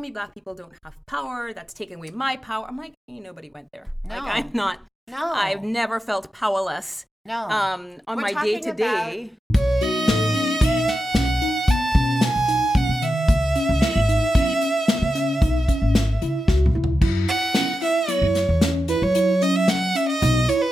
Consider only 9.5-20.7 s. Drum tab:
CC |------------------------------------------|------------------------------------------|x-----------------------------------------|
HH |x--x--x--x--x--x--x--x--x--x--x--x--x--x--|x--x--x--x--x--x--x--x--x--x--x--x--------|---x--x--x--x--x--x--x--x--x--x--x--x--x--|
SD |------o--------o--o-----------o-----------|------o-----------o-----------o-----o-----|------o--------o--o-----------o-----------|
T2 |------------------------------------------|--------------------------------------o---|------------------------------------------|
FT |------------------------------------------|----------------------------------------o-|------------------------------------------|
BD |o-----------o-----------o--o--------o-----|o-----------o-----------o--o--------o-----|o-----------------------------------------|